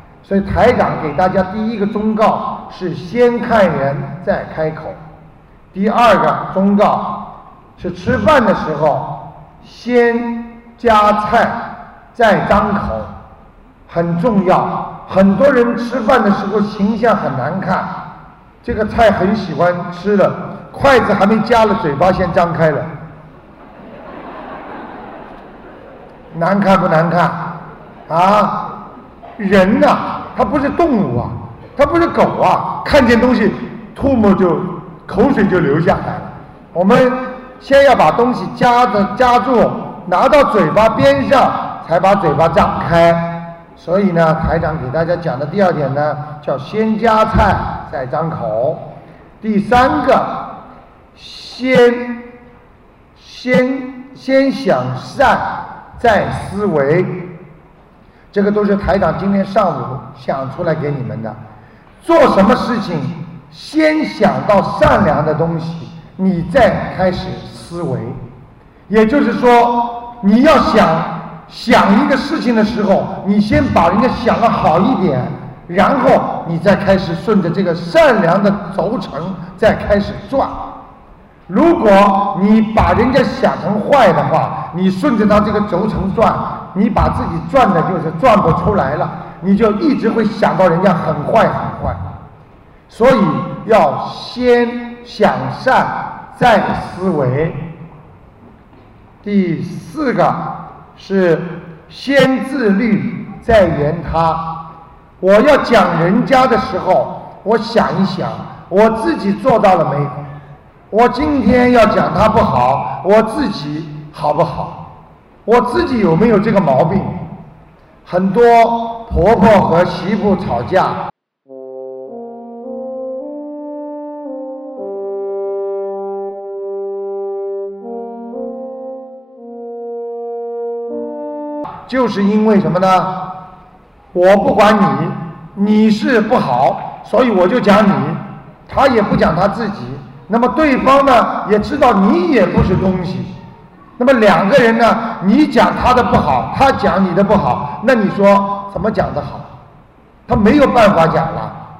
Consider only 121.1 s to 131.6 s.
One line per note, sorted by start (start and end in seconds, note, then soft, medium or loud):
121.48 122.10 C3 soft
122.09 122.66 A#3 soft
122.64 123.22 C4 soft
123.21 124.28 D4 soft
124.27 124.80 C4 soft
124.78 126.31 G3 medium
126.32 127.66 G3 medium
127.83 128.36 A#3 soft
128.35 129.10 C4 soft
129.37 130.87 A#3 soft
130.91 131.64 D4 medium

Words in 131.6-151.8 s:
就是因为什么呢？我不管你。你是不好，所以我就讲你，他也不讲他自己。那么对方呢，也知道你也不是东西。那么两个人呢，你讲他的不好，他讲你的不好，那你说怎么讲的好？他没有办法讲了。